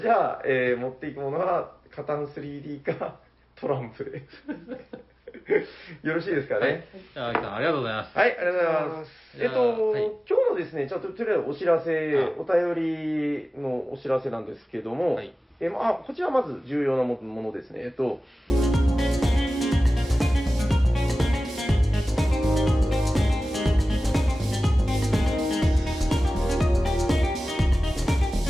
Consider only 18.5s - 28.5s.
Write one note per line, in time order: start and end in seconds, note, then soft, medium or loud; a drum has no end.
18.50 18.81 A#1 medium
18.50 18.71 C#4 medium
18.50 18.71 F4 medium
18.50 18.72 G#4 medium
18.50 18.72 C5 loud
18.50 open hi-hat loud
18.62 18.66 G#3 medium
18.62 closed hi-hat medium
18.62 shaker medium
18.74 18.83 C#4 medium
18.74 18.83 F4 medium
18.74 18.83 G#4 medium
18.74 18.78 A#4 medium
18.74 18.83 C5 medium
18.74 kick loud
18.74 closed hi-hat medium
18.74 high conga medium
18.74 shaker medium
18.87 19.18 A#1 medium
18.87 low conga medium
18.87 shaker soft
18.98 19.13 C#4 medium
18.98 19.05 C#4 loud
18.98 19.13 F4 medium
18.98 19.13 G#4 medium
18.98 19.13 C5 loud
18.98 cross-stick medium
18.98 open hi-hat loud
19.11 closed hi-hat medium
19.11 shaker medium
19.22 19.33 A#1 medium
19.22 19.33 A#3 medium
19.22 kick loud
19.22 snare loud
19.22 closed hi-hat medium
19.22 shaker medium
19.36 19.45 C#4 medium
19.36 shaker medium
19.47 19.62 C#4 medium
19.47 19.62 F4 medium
19.47 19.62 G#4 medium
19.47 19.62 C5 loud
19.47 open hi-hat loud
19.47 high conga medium
19.61 19.70 A#3 loud
19.61 closed hi-hat medium
19.61 shaker medium
19.71 20.04 A#1 loud
19.71 19.76 A#3 loud
19.71 kick loud
19.71 closed hi-hat medium
19.71 shaker medium
19.85 cross-stick medium
19.85 shaker soft
19.97 20.01 A#3 medium
19.97 open hi-hat loud
20.09 20.18 A#1 medium
20.09 20.18 C#4 medium
20.09 20.18 F4 medium
20.09 20.18 G#4 medium
20.09 20.18 C5 medium
20.09 snare soft
20.09 closed hi-hat medium
20.09 shaker medium
20.20 20.25 F4 medium
20.20 kick loud
20.20 snare loud
20.20 closed hi-hat medium
20.20 shaker medium
20.35 20.38 C#4 medium
20.35 open hi-hat medium
20.35 shaker soft
20.46 20.78 A#1 medium
20.46 open hi-hat medium
20.46 high conga soft
20.46 low conga medium
20.59 20.63 G#3 medium
20.59 closed hi-hat medium
20.59 shaker medium
20.71 20.75 A#4 medium
20.71 kick loud
20.71 closed hi-hat medium
20.71 shaker medium
20.84 21.15 A#1 medium
20.84 low conga medium
20.84 shaker soft
20.95 21.04 C#4 medium
20.95 21.02 C#4 loud
20.95 21.04 F4 medium
20.95 21.05 G#4 medium
20.95 21.05 C5 medium
20.95 open hi-hat medium
21.08 21.21 C#4 medium
21.08 21.21 F4 medium
21.08 21.21 G#4 medium
21.08 21.21 C5 medium
21.08 cross-stick medium
21.08 closed hi-hat medium
21.08 high conga medium
21.08 shaker medium
21.20 21.30 A#1 medium
21.20 21.30 A#3 loud
21.20 kick loud
21.20 snare loud
21.20 closed hi-hat medium
21.20 shaker medium
21.33 21.42 C#4 medium
21.33 cross-stick medium
21.33 shaker soft
21.45 open hi-hat loud
21.45 high conga medium
21.58 21.66 A#3 loud
21.58 closed hi-hat medium
21.58 shaker medium
21.69 22.01 G#1 loud
21.69 21.73 G#3 medium
21.69 kick loud
21.69 closed hi-hat medium
21.69 shaker medium
21.83 shaker soft
21.93 21.98 G#3 medium
21.93 open hi-hat medium
22.06 22.15 G#1 medium
22.06 22.64 D#4 loud
22.06 22.65 G4 medium
22.06 22.65 A#4 medium
22.06 22.65 C5 loud
22.06 closed hi-hat medium
22.06 shaker medium
22.18 22.22 D#4 loud
22.18 kick loud
22.18 snare loud
22.18 closed hi-hat medium
22.18 shaker medium
22.31 22.35 C4 medium
22.31 shaker medium
22.43 22.75 G#1 medium
22.43 open hi-hat loud
22.43 low conga medium
22.56 22.60 G3 medium
22.56 closed hi-hat medium
22.56 shaker medium
22.67 22.77 D#4 medium
22.67 22.77 G4 medium
22.67 22.71 G#4 loud
22.67 22.77 A#4 medium
22.67 22.77 C5 medium
22.67 kick loud
22.67 closed hi-hat medium
22.67 high conga medium
22.67 shaker medium
22.81 23.12 G#1 medium
22.81 low conga medium
22.81 shaker soft
22.91 22.98 C4 loud
22.91 23.06 D#4 medium
22.91 23.06 G4 medium
22.91 23.06 A#4 medium
22.91 23.07 C5 loud
22.91 cross-stick medium
22.91 open hi-hat medium
23.05 closed hi-hat medium
23.05 shaker medium
23.15 23.26 G#1 medium
23.15 23.27 G#3 loud
23.15 kick loud
23.15 snare loud
23.15 closed hi-hat medium
23.15 shaker medium
23.30 23.38 C4 medium
23.30 shaker medium
23.41 23.55 D#4 medium
23.41 23.56 G4 medium
23.41 23.56 A#4 medium
23.41 23.56 C5 loud
23.41 open hi-hat medium
23.41 high conga medium
23.54 23.63 G#3 loud
23.54 closed hi-hat medium
23.54 shaker medium
23.66 23.98 G#1 medium
23.66 23.70 G#3 medium
23.66 kick loud
23.66 closed hi-hat medium
23.66 shaker medium
23.79 cross-stick medium
23.79 shaker medium
23.90 23.94 G#3 medium
23.90 open hi-hat medium
23.90 high conga medium
24.04 24.12 G#1 medium
24.04 24.11 D#4 medium
24.04 24.11 G4 medium
24.04 24.12 A#4 medium
24.04 24.12 C5 medium
24.04 snare soft
24.04 closed hi-hat medium
24.04 shaker medium
24.14 24.19 D#4 loud
24.14 kick loud
24.14 snare loud
24.14 closed hi-hat medium
24.14 shaker medium
24.28 24.32 C4 medium
24.28 open hi-hat medium
24.28 shaker medium
24.40 24.72 G#1 medium
24.40 open hi-hat loud
24.40 high conga medium
24.40 low conga medium
24.52 24.56 G3 medium
24.52 closed hi-hat medium
24.52 shaker medium
24.63 24.68 G#4 loud
24.63 kick loud
24.63 closed hi-hat medium
24.63 shaker medium
24.78 25.15 G#1 medium
24.78 low conga medium
24.78 shaker soft
24.88 24.95 C4 loud
24.88 25.61 D#4 medium
24.88 25.62 A#4 medium
24.88 25.62 D#5 medium
24.88 25.61 G5 medium
24.88 open hi-hat loud
25.02 cross-stick medium
25.02 closed hi-hat medium
25.02 high conga medium
25.02 shaker medium
25.13 25.23 D#1 medium
25.13 25.23 G#3 loud
25.13 kick loud
25.13 snare loud
25.13 closed hi-hat medium
25.13 shaker medium
25.26 25.35 C4 medium
25.26 cross-stick medium
25.26 shaker medium
25.38 open hi-hat loud
25.38 high conga medium
25.51 25.59 G#3 loud
25.51 closed hi-hat medium
25.51 shaker medium
25.62 25.94 D#1 medium
25.62 25.66 D#4 medium
25.62 kick loud
25.62 closed hi-hat medium
25.62 crash medium
25.62 shaker medium
25.76 shaker soft
25.86 25.91 D#4 medium
25.86 open hi-hat loud
26.00 26.09 D#1 medium
26.00 26.58 F4 medium
26.00 26.58 G4 medium
26.00 26.59 A#4 medium
26.00 26.59 C#5 loud
26.00 closed hi-hat medium
26.00 shaker medium
26.11 26.16 A#4 loud
26.11 kick loud
26.11 snare loud
26.11 closed hi-hat medium
26.11 shaker medium
26.25 26.28 G4 medium
26.25 shaker soft
26.35 26.68 D#1 medium
26.35 open hi-hat loud
26.35 low conga medium
26.49 26.53 C#4 medium
26.49 closed hi-hat medium
26.49 shaker medium
26.60 26.70 F4 medium
26.60 26.70 G4 medium
26.60 26.70 A#4 medium
26.60 26.70 C#5 loud
26.60 26.65 D#5 loud
26.60 kick loud
26.60 closed hi-hat medium
26.60 high conga medium
26.60 shaker medium
26.74 27.05 D#1 medium
26.74 low conga medium
26.74 shaker medium
26.85 27.00 F4 medium
26.85 26.92 G4 loud
26.85 27.00 G4 medium
26.85 27.00 A#4 medium
26.85 27.00 C#5 loud
26.85 cross-stick medium
26.85 open hi-hat medium
26.99 closed hi-hat medium
26.99 shaker medium
27.09 27.20 D#1 medium
27.09 27.20 D#4 loud
27.09 kick loud
27.09 snare loud
27.09 closed hi-hat medium
27.09 shaker medium
27.23 27.32 G4 medium
27.23 shaker soft
27.34 27.49 F4 loud
27.34 27.49 G4 medium
27.34 27.49 A#4 medium
27.34 27.49 C#5 loud
27.34 open hi-hat loud
27.34 high conga medium
27.48 27.56 D#4 loud
27.48 closed hi-hat medium
27.48 shaker medium
27.59 27.91 D#1 loud
27.59 27.63 D#4 medium
27.59 kick loud
27.59 closed hi-hat medium
27.59 shaker medium
27.72 cross-stick medium
27.72 shaker soft
27.83 27.88 D#4 medium
27.83 open hi-hat loud
27.96 28.05 D#1 medium
27.96 28.05 F4 medium
27.96 28.05 G4 medium
27.96 28.05 A#4 medium
27.96 28.05 C#5 medium
27.96 snare soft
27.96 closed hi-hat medium
27.96 shaker medium
28.08 28.12 A#4 loud
28.08 kick loud
28.08 snare loud
28.08 closed hi-hat medium
28.08 shaker medium
28.21 28.25 G4 medium
28.21 open hi-hat medium
28.21 shaker soft
28.32 28.49 D#1 medium
28.32 open hi-hat loud
28.32 high conga medium
28.32 low conga medium
28.46 28.49 C#4 medium
28.46 closed hi-hat medium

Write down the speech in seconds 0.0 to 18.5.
じゃあ、えー持っていくものは、カタン 3D か トランプで。よろしいですかね。じゃあ、ありがとうございます。はい、ありがとうございます。えっと、はい今日のですね、ちょっととりあえずお知らせ、あお便りのお知らせなんですけども、はいえまあ、こちらまず重要なもものですね。えっと、